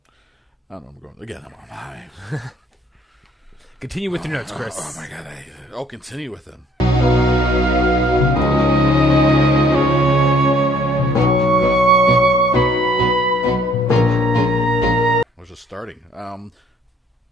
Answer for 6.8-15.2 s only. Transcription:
6.80 6.97 B1 medium
6.80 8.36 B1 medium
6.80 8.31 B2 medium
6.80 8.36 B2 medium
6.80 8.32 F#3 medium
6.80 8.33 F#3 soft
6.80 6.96 C#4 medium
6.80 8.36 D#4 soft
6.80 8.36 D#4 medium
6.80 6.98 F#4 medium
6.80 8.38 B4 soft
6.80 6.98 F#5 medium
6.99 8.35 B3 medium
6.99 8.32 D#4 soft
6.99 8.36 F#4 medium
6.99 8.32 F#4 soft
6.99 8.33 B4 soft
6.99 8.32 F5 medium
6.99 8.36 F5 medium
8.19 11.11 C#3 medium
8.23 11.13 F3 soft
8.28 11.15 C#4 soft
8.32 9.69 C#2 medium
8.32 11.16 C#3 medium
8.32 11.11 F3 medium
8.32 11.11 G#3 medium
8.32 9.70 D#4 medium
8.32 11.18 G#4 soft
8.32 9.76 D#5 medium
8.36 11.16 C#2 medium
8.36 11.12 C#4 medium
8.36 9.73 D#5 medium
9.72 11.11 C#4 soft
9.72 10.99 C#4 medium
9.72 11.12 F4 soft
9.72 11.12 G#4 soft
9.72 11.13 C#5 medium
9.72 11.16 C#5 medium
10.98 13.85 B2 medium
11.02 13.87 F#3 soft
11.07 13.89 D#4 soft
11.11 11.23 B3 medium
11.11 13.92 B4 soft
11.15 12.50 B1 medium
11.15 11.24 B1 medium
11.15 11.24 B2 medium
11.15 11.23 F#3 medium
11.15 11.23 D#4 medium
11.15 12.51 C#5 medium
11.15 12.51 C#6 medium
11.15 12.57 C#6 loud
11.61 11.71 B1 medium
11.61 11.71 B2 medium
11.61 11.69 F#3 medium
11.61 11.70 B3 soft
11.61 11.71 D#4 soft
12.07 12.17 B1 medium
12.07 12.17 B2 medium
12.07 12.15 F#3 medium
12.07 12.16 B3 medium
12.07 12.16 D#4 medium
12.53 12.62 B1 medium
12.53 12.63 B2 medium
12.53 12.61 F#3 medium
12.53 12.62 B3 medium
12.53 13.86 D#4 soft
12.53 12.61 D#4 medium
12.53 13.86 F#4 soft
12.53 13.90 B4 medium
12.53 13.87 B4 soft
12.53 13.68 B5 medium
12.53 13.64 B5 medium
12.99 13.07 B1 medium
12.99 13.08 B2 medium
12.99 13.07 F#3 medium
12.99 13.07 B3 medium
12.99 13.07 D#4 medium
13.44 13.54 B1 medium
13.44 13.53 B2 medium
13.44 13.53 F#3 medium
13.44 13.52 B3 medium
13.44 13.54 D#4 soft
13.72 15.23 A#2 medium
13.77 15.23 G#3 soft
13.81 15.23 F4 soft
13.86 15.23 A#4 medium
13.86 15.23 C#5 soft
13.90 15.23 A#1 medium
13.90 13.99 A#1 medium
13.90 13.99 A#2 medium
13.90 13.98 G#3 medium
13.90 13.98 C#4 medium
13.90 13.99 F4 medium
13.90 15.23 A#5 loud
13.90 15.23 A#5 medium
14.35 14.44 A#1 medium
14.35 14.45 A#2 medium
14.35 14.43 G#3 medium
14.35 14.44 C#4 medium
14.35 14.43 F4 medium
14.82 14.90 A#1 medium
14.82 14.90 A#2 medium
14.82 14.90 G#3 medium
14.82 14.91 C#4 medium
14.82 14.90 F4 medium

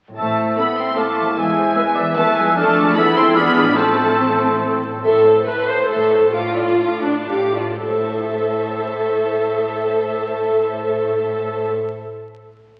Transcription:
0.08 1.40 A2 soft
0.08 1.38 C4 soft
0.08 1.28 E4 soft
0.14 0.55 A3 soft
0.14 1.34 C4 soft
0.14 1.38 A4 soft
0.14 0.99 E5 soft
0.14 0.55 A5 soft
0.14 0.99 E6 soft
0.18 0.50 A1 soft
0.18 2.53 E4 soft
0.18 0.60 C5 soft
0.18 0.55 A5 soft
0.58 0.79 B3 soft
0.58 0.88 C4 soft
0.58 0.88 A4 soft
0.58 1.39 A4 soft
0.58 0.66 B5 soft
0.58 0.78 B5 medium
0.77 0.98 C4 soft
0.77 0.97 C6 soft
0.77 0.98 C6 medium
0.97 1.37 A3 soft
0.97 1.28 C4 soft
0.97 1.28 A4 soft
0.97 1.37 F5 soft
0.97 1.38 A5 soft
0.97 1.38 A5 medium
0.97 1.37 D6 soft
1.20 2.50 E2 soft
1.25 2.52 B3 soft
1.30 2.54 E4 soft
1.34 2.56 B4 soft
1.34 1.59 B4 soft
1.34 1.97 G#5 soft
1.34 2.16 E6 soft
1.38 1.70 E2 medium
1.38 1.97 G#3 soft
1.38 2.54 B3 soft
1.38 1.75 E5 soft
1.38 1.98 G#5 medium
1.57 1.77 C5 soft
1.76 2.08 B3 soft
1.76 2.17 B4 soft
1.76 2.08 B4 soft
1.76 1.85 E5 soft
1.95 2.18 E3 soft
1.95 2.04 D5 soft
1.95 2.17 E5 medium
1.95 2.18 E5 medium
2.16 2.37 A3 medium
2.16 2.47 B3 medium
2.16 2.47 B4 medium
2.16 2.56 B4 soft
2.16 2.56 E5 soft
2.16 2.37 A5 medium
2.16 2.38 A5 medium
2.16 2.56 E6 soft
2.36 2.89 F2 soft
2.36 2.46 G#3 medium
2.36 2.56 G#5 medium
2.36 2.57 G#5 medium
2.43 2.82 A3 soft
2.48 2.93 D4 soft
2.52 2.96 D5 soft
2.52 2.96 A5 medium
2.57 2.93 F2 medium
2.57 2.96 A3 medium
2.57 3.33 A3 medium
2.57 2.94 D4 medium
2.57 2.94 A4 medium
2.57 2.98 D5 medium
2.57 2.96 A5 medium
2.57 2.93 F6 medium
2.78 3.17 E2 medium
2.83 3.31 A3 soft
2.87 3.67 E4 soft
2.92 3.32 E4 medium
2.92 3.36 C5 soft
2.92 3.16 B5 medium
2.92 3.37 E6 medium
2.96 3.78 E2 medium
2.96 3.16 B3 medium
2.96 3.36 E4 medium
2.96 3.36 A4 medium
2.96 3.38 A4 medium
2.96 3.38 E5 medium
2.96 3.16 B5 medium
3.16 3.70 E2 medium
3.16 3.36 C4 medium
3.16 3.36 C6 medium
3.16 3.25 C6 medium
3.22 3.73 G#3 soft
3.27 3.75 F4 soft
3.31 3.77 D5 soft
3.36 3.75 G#3 medium
3.36 3.77 B3 medium
3.36 3.78 D4 medium
3.36 3.75 D4 medium
3.36 3.78 G#4 medium
3.36 3.79 G#4 medium
3.36 3.78 D5 medium
3.36 3.77 B5 medium
3.36 3.78 B5 medium
3.36 3.77 F6 medium
3.59 4.86 A2 soft
3.64 4.91 A3 soft
3.68 4.96 E4 soft
3.73 5.00 C5 soft
3.73 4.83 C5 soft
3.77 4.82 A1 medium
3.77 4.61 A3 medium
3.77 4.79 A3 medium
3.77 4.79 C4 medium
3.77 4.84 C4 medium
3.77 4.83 A4 medium
3.77 4.84 A4 medium
3.77 4.61 A5 medium
3.77 4.63 A5 medium
3.77 4.81 E6 soft
4.87 6.15 A2 soft
4.92 6.20 A3 soft
4.97 6.32 E4 soft
5.01 5.44 A4 medium
5.01 6.34 C5 soft
5.01 5.24 E5 soft
5.05 5.42 A2 soft
5.05 5.25 A4 soft
5.05 5.25 C6 soft
5.25 5.47 C5 soft
5.25 5.48 A5 soft
5.46 5.85 A2 soft
5.46 5.68 A4 soft
5.46 5.68 B4 medium
5.46 5.68 E5 soft
5.46 5.69 C6 soft
5.68 5.90 C5 medium
5.68 5.91 C5 soft
5.68 5.90 A5 soft
5.89 6.29 A2 soft
5.89 6.33 A4 medium
5.89 6.11 A4 soft
5.89 6.10 E5 soft
5.89 6.10 C6 soft
6.11 6.34 C5 soft
6.11 6.34 A5 soft
6.17 7.76 A2 soft
6.21 7.88 A3 soft
6.26 7.81 D4 soft
6.30 6.54 A4 soft
6.30 7.83 D5 soft
6.30 6.55 F5 soft
6.34 6.75 A2 soft
6.34 7.02 F4 medium
6.34 6.55 D6 soft
6.55 6.79 D5 soft
6.55 6.79 A5 soft
6.78 7.23 A2 soft
6.78 7.03 A4 soft
6.78 7.03 F5 soft
6.78 7.04 D6 soft
7.02 7.29 D4 soft
7.02 7.28 D5 soft
7.02 7.29 A5 soft
7.28 7.76 A2 soft
7.28 7.56 G4 soft
7.28 7.53 A4 soft
7.28 7.53 F5 soft
7.28 7.54 D6 soft
7.55 7.82 F4 soft
7.55 7.83 D5 soft
7.55 7.82 A5 soft
7.81 11.72 A2 soft
7.81 11.71 A2 soft
7.81 11.71 A4 soft
7.81 11.70 C5 soft
7.81 11.69 E5 soft
7.81 11.71 A5 soft
7.89 11.77 A3 soft
7.96 11.85 E4 soft
8.04 11.92 C5 soft
8.10 11.98 E5 soft

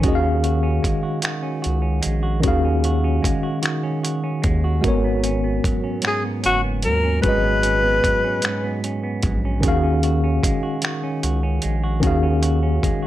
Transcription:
0.00 0.13 G#2 medium
0.00 2.38 D#3 medium
0.00 1.23 D#3 medium
0.00 0.12 B3 medium
0.00 0.22 C#4 medium
0.00 2.39 C#4 medium
0.00 0.43 F#4 medium
0.00 kick medium
0.00 closed hi-hat medium
0.05 0.80 D#2 medium
0.05 2.40 F#4 medium
0.05 2.41 G#4 medium
0.05 0.12 D#5 medium
0.15 2.45 F5 medium
0.23 0.63 C#4 medium
0.44 1.03 F#4 medium
0.44 closed hi-hat soft
0.63 1.42 C#4 medium
0.83 0.93 C#2 soft
0.83 2.01 G#3 soft
0.83 kick medium
0.83 closed hi-hat medium
1.03 1.23 F#4 soft
1.22 2.43 D#3 medium
1.22 1.62 F#4 medium
1.22 finger snap loud
1.22 closed hi-hat medium
1.43 1.82 C#4 medium
1.62 2.01 C#2 medium
1.62 2.22 F#4 medium
1.62 closed hi-hat medium
1.82 2.64 C#4 soft
2.02 3.22 G#3 medium
2.02 closed hi-hat medium
2.06 2.46 A#1 medium
2.23 2.43 F#4 medium
2.40 4.78 D#3 medium
2.40 3.62 D#3 medium
2.40 4.79 C#4 medium
2.40 2.85 F#4 soft
2.40 4.80 F#4 medium
2.40 kick loud
2.40 closed hi-hat medium
2.45 3.20 D#2 loud
2.45 4.81 G#4 medium
2.45 4.82 F5 medium
2.65 3.04 C#4 medium
2.84 3.43 F#4 medium
2.84 closed hi-hat soft
3.04 3.83 C#4 medium
3.22 3.33 D#2 soft
3.22 4.42 G#3 medium
3.22 kick medium
3.22 closed hi-hat medium
3.43 3.62 F#4 soft
3.62 5.27 D#3 medium
3.62 4.03 F#4 medium
3.62 finger snap medium
3.62 closed hi-hat medium
3.83 4.23 C#4 medium
4.03 4.64 F#4 soft
4.03 closed hi-hat medium
4.24 4.85 C#4 medium
4.42 4.80 D#2 medium
4.42 5.04 G#3 soft
4.42 kick medium
4.42 closed hi-hat medium
4.64 6.06 F#4 medium
4.81 5.60 G#1 medium
4.81 6.02 G#2 medium
4.81 7.18 G#3 medium
4.81 5.23 C#4 soft
4.81 7.19 F#4 medium
4.81 7.20 A#4 medium
4.81 kick loud
4.81 closed hi-hat medium
4.86 7.21 B3 medium
4.86 7.22 C#5 medium
5.04 5.43 B3 soft
5.24 5.83 C#4 medium
5.24 closed hi-hat soft
5.44 6.23 B3 medium
5.64 5.73 F#1 soft
5.64 6.83 F#3 medium
5.64 kick medium
5.64 closed hi-hat medium
5.84 6.03 C#4 soft
6.02 7.22 G#2 medium
6.02 6.43 C#4 medium
6.02 finger snap loud
6.02 closed hi-hat medium
6.07 6.23 G#4 medium
6.24 6.63 B3 soft
6.43 6.87 F#1 medium
6.43 7.03 C#4 medium
6.43 6.61 F#4 medium
6.43 closed hi-hat soft
6.64 7.41 B3 medium
6.83 7.20 D#2 medium
6.83 8.03 F#3 medium
6.83 7.21 A#4 medium
6.83 closed hi-hat medium
7.03 7.23 C#4 medium
7.21 8.00 G#1 medium
7.21 8.42 G#2 medium
7.21 9.58 G#3 medium
7.21 7.62 C#4 medium
7.21 9.60 F#4 medium
7.21 9.60 G#4 medium
7.21 8.79 B4 medium
7.21 kick loud
7.21 closed hi-hat medium
7.27 9.61 B4 medium
7.27 9.62 D#5 medium
7.43 7.82 B3 medium
7.63 8.24 C#4 medium
7.63 closed hi-hat soft
7.83 8.62 B3 medium
8.03 8.12 A#1 soft
8.03 9.22 F#3 soft
8.03 kick medium
8.03 closed hi-hat medium
8.24 8.44 C#4 soft
8.42 9.72 G#2 medium
8.42 8.83 C#4 medium
8.42 finger snap loud
8.42 closed hi-hat medium
8.63 9.02 B3 medium
8.84 9.45 C#4 medium
8.84 closed hi-hat medium
9.03 9.72 B3 medium
9.23 9.66 A#1 medium
9.23 9.63 F#3 soft
9.23 kick medium
9.23 closed hi-hat medium
9.45 9.83 C#4 medium
9.61 10.40 D#2 medium
9.61 11.98 D#3 medium
9.61 10.84 D#3 medium
9.61 11.99 C#4 medium
9.61 12.00 F#4 medium
9.61 10.04 F#4 medium
9.61 kick loud
9.61 closed hi-hat medium
9.66 12.01 G#4 medium
9.66 12.02 F5 medium
9.83 10.23 C#4 medium
10.03 10.63 F#4 medium
10.03 closed hi-hat soft
10.24 11.03 C#4 medium
10.43 10.52 C#2 soft
10.43 11.63 G#3 medium
10.43 kick medium
10.43 closed hi-hat medium
10.63 10.84 F#4 soft
10.82 12.03 D#3 medium
10.82 11.23 F#4 medium
10.82 finger snap loud
10.82 closed hi-hat medium
11.03 11.43 C#4 medium
11.23 11.60 C#2 medium
11.23 11.83 F#4 medium
11.23 closed hi-hat medium
11.43 12.23 C#4 medium
11.62 12.05 A#1 medium
11.62 12.83 G#3 medium
11.62 closed hi-hat medium
11.84 12.04 F#4 medium
12.00 12.79 D#2 loud
12.00 13.06 D#3 medium
12.00 13.06 C#4 medium
12.00 kick medium
12.00 closed hi-hat medium
12.04 13.06 F#4 medium
12.04 12.42 F#4 medium
12.04 13.06 G#4 medium
12.04 13.06 F5 medium
12.23 12.62 C#4 medium
12.42 13.02 F#4 medium
12.42 closed hi-hat soft
12.63 13.06 C#4 soft
12.83 12.92 D#2 soft
12.83 13.06 G#3 medium
12.83 kick medium
12.83 closed hi-hat medium
13.03 13.06 F#4 soft

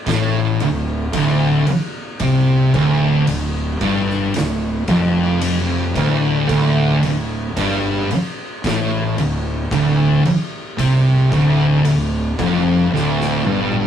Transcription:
0.06 0.56 A1 medium
0.06 0.59 A2 loud
0.06 kick medium
0.06 snare loud
0.06 ride medium
0.60 1.11 D1 medium
0.60 1.04 D2 medium
0.60 ride medium
1.13 1.63 D1 loud
1.13 1.66 D2 medium
1.13 kick loud
1.13 ride loud
1.67 muted fingered electric bass stroke soft
1.67 muted distorted electric guitar stroke medium
1.67 ride medium
2.20 2.70 C2 medium
2.20 2.74 C3 loud
2.20 kick loud
2.20 ride medium
2.74 3.24 D1 medium
2.74 3.27 D2 loud
2.74 kick loud
2.74 ride medium
3.27 3.78 D1 medium
3.27 3.71 D2 medium
3.27 ride medium
3.81 4.31 G1 loud
3.81 4.34 G2 loud
3.81 kick loud
3.81 ride medium
4.10 snare soft
4.34 4.85 D1 medium
4.34 4.78 D2 medium
4.34 snare loud
4.34 ride loud
4.88 5.92 F1 loud
4.88 5.95 F2 loud
4.88 kick loud
4.88 ride medium
5.41 ride loud
5.96 6.46 D1 medium
5.96 6.48 D2 loud
5.96 kick loud
5.96 ride medium
6.49 6.99 D1 medium
6.49 7.02 D2 loud
6.49 kick loud
6.49 ride loud
7.03 7.53 D1 medium
7.03 7.47 D2 medium
7.03 ride medium
7.56 8.06 G1 medium
7.56 8.10 G2 medium
7.56 kick loud
7.56 ride loud
8.10 muted fingered electric bass stroke soft
8.10 muted distorted electric guitar stroke medium
8.10 ride medium
8.64 9.14 A1 medium
8.64 9.17 A2 loud
8.64 kick loud
8.64 snare loud
8.64 ride medium
9.17 9.67 D1 medium
9.17 9.61 D2 medium
9.17 ride medium
9.71 10.21 D1 loud
9.71 10.24 D2 loud
9.71 kick loud
9.71 ride medium
10.25 muted fingered electric bass stroke soft
10.25 muted distorted electric guitar stroke medium
10.25 ride medium
10.78 11.28 C2 medium
10.78 11.30 C3 loud
10.78 kick loud
10.78 ride loud
11.32 11.82 D1 medium
11.32 11.84 D2 loud
11.32 kick loud
11.32 ride medium
11.85 12.35 D1 medium
11.85 12.29 D2 medium
11.85 ride medium
12.39 12.89 F1 loud
12.39 12.91 F2 loud
12.39 kick loud
12.39 ride medium
12.92 13.42 D1 medium
12.92 13.44 D2 loud
12.92 snare medium
13.21 snare medium
13.45 13.87 G1 medium
13.45 13.87 G2 medium
13.45 high tom medium
13.72 high tom medium

